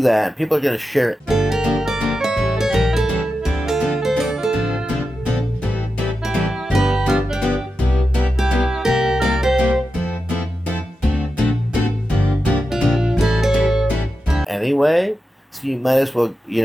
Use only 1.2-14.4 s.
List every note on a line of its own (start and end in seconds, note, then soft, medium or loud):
1.27 2.15 G1 medium
1.27 1.49 D3 medium
1.27 1.49 F3 medium
1.27 1.49 A#3 medium
1.27 1.49 D4 medium
1.27 1.49 F4 medium
1.27 1.50 G4 medium
1.27 1.51 A4 medium
1.49 1.84 G4 medium
1.49 1.85 A#4 medium
1.64 1.75 D3 medium
1.64 1.75 F3 medium
1.64 1.75 A#3 medium
1.64 1.76 D4 medium
1.64 1.76 G4 medium
1.85 2.20 A#4 medium
1.85 2.21 D5 medium
2.00 2.12 D3 medium
2.00 2.12 F3 medium
2.00 2.12 A#3 medium
2.00 2.12 D4 medium
2.00 2.12 G4 medium
2.20 2.55 C#5 medium
2.20 2.57 E5 loud
2.36 2.65 A1 medium
2.36 2.58 E3 medium
2.36 2.58 G3 soft
2.36 2.59 C#4 medium
2.36 2.58 E4 medium
2.36 2.59 A4 medium
2.56 2.69 A4 medium
2.60 2.72 C#5 medium
2.70 3.04 A#1 medium
2.70 2.84 E3 medium
2.70 2.84 G3 medium
2.70 2.84 C#4 medium
2.70 2.84 E4 medium
2.70 2.92 G4 medium
2.70 2.84 A4 medium
2.74 2.94 A#4 medium
2.93 3.28 E4 medium
2.93 3.30 A4 medium
3.09 3.40 C#2 medium
3.09 3.20 E3 medium
3.09 3.20 G3 medium
3.09 3.20 C#4 medium
3.09 3.20 E4 medium
3.09 3.21 A4 medium
3.42 4.32 D2 medium
3.42 3.67 D3 medium
3.42 3.67 F3 medium
3.42 3.67 C4 medium
3.42 3.67 D4 medium
3.42 3.68 E4 medium
3.42 3.68 G4 medium
3.46 3.67 A4 medium
3.66 4.01 F4 medium
3.66 4.04 A4 medium
3.81 3.93 D3 medium
3.81 3.93 F3 medium
3.81 3.93 C4 medium
3.81 3.93 D4 medium
3.81 3.93 A4 medium
4.02 4.17 A4 medium
4.02 4.20 C5 medium
4.16 4.28 D3 medium
4.16 4.28 F3 medium
4.16 4.29 C4 medium
4.16 4.29 D4 medium
4.16 4.37 A4 medium
4.16 4.29 A4 medium
4.16 4.42 D5 medium
4.38 5.21 F4 medium
4.43 5.24 A4 medium
4.53 4.83 A1 medium
4.53 4.75 D3 medium
4.53 4.75 F3 medium
4.53 4.75 C4 medium
4.53 4.75 D4 medium
4.53 4.76 A4 medium
4.89 5.20 C2 medium
4.89 5.01 D3 medium
4.89 5.01 F3 medium
4.89 5.01 C4 medium
4.89 5.01 D4 medium
4.89 5.01 A4 medium
5.25 5.56 A#1 medium
5.25 5.37 D3 medium
5.25 5.38 F3 medium
5.25 5.38 C4 medium
5.25 5.38 D4 medium
5.25 5.38 A4 medium
5.62 6.49 A1 medium
5.62 5.83 E3 medium
5.62 5.84 G3 medium
5.62 5.84 C4 medium
5.62 5.84 E4 medium
5.62 5.84 A4 medium
5.98 6.09 E3 medium
5.98 6.09 G3 medium
5.98 6.09 C4 medium
5.98 6.10 E4 medium
5.98 6.10 A4 medium
6.22 6.68 E4 medium
6.22 6.74 G4 medium
6.34 6.46 E3 medium
6.34 6.46 G3 medium
6.34 6.46 C4 medium
6.34 6.46 E4 medium
6.34 6.46 A4 medium
6.70 7.57 G1 medium
6.70 6.92 D3 medium
6.70 6.92 F3 medium
6.70 6.92 B3 medium
6.70 6.92 D4 medium
6.70 6.92 G4 medium
6.70 7.04 G4 medium
6.75 7.06 B4 loud
7.06 7.18 D3 medium
7.06 7.18 F3 medium
7.06 7.18 B3 medium
7.06 7.18 D4 medium
7.06 7.18 F4 medium
7.06 7.18 G4 medium
7.06 7.15 A4 medium
7.30 7.63 D4 medium
7.30 7.65 G4 medium
7.42 7.53 D3 medium
7.42 7.53 F3 medium
7.42 7.54 B3 medium
7.42 7.54 D4 medium
7.42 7.54 G4 loud
7.79 8.65 C2 medium
7.79 8.00 C3 medium
7.79 8.00 G3 medium
7.79 8.00 B3 medium
7.79 8.00 E4 medium
7.79 8.01 G4 medium
8.14 8.26 C3 medium
8.14 8.26 G3 medium
8.14 8.26 B3 medium
8.14 8.26 E4 medium
8.14 8.26 G4 medium
8.38 8.84 E4 medium
8.38 8.84 G4 medium
8.51 8.62 C3 medium
8.51 8.62 G3 medium
8.51 8.62 B3 medium
8.51 8.63 E4 medium
8.51 8.63 G4 loud
8.84 9.73 C2 medium
8.84 9.08 C3 medium
8.84 9.08 G3 medium
8.84 9.08 A#3 medium
8.84 9.08 E4 medium
8.84 9.19 G4 medium
8.84 9.08 G4 medium
8.84 9.21 A#4 medium
9.20 9.34 C3 medium
9.20 9.34 G3 medium
9.20 9.34 A#3 medium
9.20 9.34 E4 medium
9.20 9.34 G4 medium
9.20 9.42 A#4 medium
9.20 9.43 D5 loud
9.43 9.78 G4 medium
9.43 9.78 C5 medium
9.59 9.70 C3 medium
9.59 9.70 G3 medium
9.59 9.70 A#3 medium
9.59 9.71 E4 medium
9.59 9.71 G4 medium
9.94 10.81 F2 medium
9.94 10.16 F3 medium
9.94 10.16 C4 medium
9.94 10.16 E4 medium
9.94 10.16 A4 medium
10.29 10.41 F3 medium
10.29 10.42 C4 medium
10.29 10.42 E4 medium
10.29 10.42 A4 medium
10.66 10.78 F3 medium
10.66 10.78 C4 medium
10.66 10.78 E4 loud
10.66 10.78 A4 medium
11.02 11.31 D2 medium
11.02 11.24 D3 medium
11.02 11.24 A3 medium
11.02 11.24 C4 medium
11.02 11.24 F#4 medium
11.02 11.24 A4 medium
11.38 11.69 A#1 medium
11.38 11.49 D3 medium
11.38 11.50 A3 medium
11.38 11.50 C4 medium
11.38 11.50 F#4 medium
11.38 11.50 A4 loud
11.73 12.04 A1 medium
11.73 11.86 D3 medium
11.73 11.86 A3 medium
11.73 11.86 C4 medium
11.73 11.86 F#4 medium
11.73 11.86 A4 loud
12.10 12.39 G1 medium
12.10 12.31 D3 medium
12.10 12.32 F3 medium
12.10 12.32 A#3 medium
12.10 12.32 D4 medium
12.10 12.32 G4 medium
12.45 12.76 C2 medium
12.45 12.57 D3 medium
12.45 12.57 F3 medium
12.45 12.58 A#3 medium
12.45 12.58 D4 loud
12.45 12.58 G4 medium
12.70 13.16 D4 medium
12.70 13.16 F4 medium
12.81 13.12 A#1 medium
12.81 12.93 D3 medium
12.81 12.93 F3 medium
12.81 12.93 A#3 medium
12.81 12.94 D4 medium
12.81 12.94 G4 medium
13.17 14.04 A1 medium
13.17 13.40 E3 medium
13.17 13.40 G3 medium
13.17 13.40 C#4 medium
13.17 13.40 E4 medium
13.17 13.41 E4 medium
13.17 13.40 A4 medium
13.17 13.41 A4 medium
13.41 13.87 A4 medium
13.41 13.88 C#5 medium
13.54 13.65 E3 medium
13.54 13.66 G3 medium
13.54 13.66 C#4 medium
13.54 13.66 E4 medium
13.54 13.66 A4 medium
13.90 14.02 E3 medium
13.90 14.02 G3 medium
13.90 14.02 C#4 medium
13.90 14.02 E4 medium
13.90 14.02 A4 medium
14.26 14.45 D2 medium
14.26 14.45 D3 medium
14.26 14.45 F3 medium
14.26 14.45 C4 medium
14.26 14.45 D4 medium
14.26 14.45 E4 medium
14.26 14.45 A4 medium
14.30 14.45 G4 medium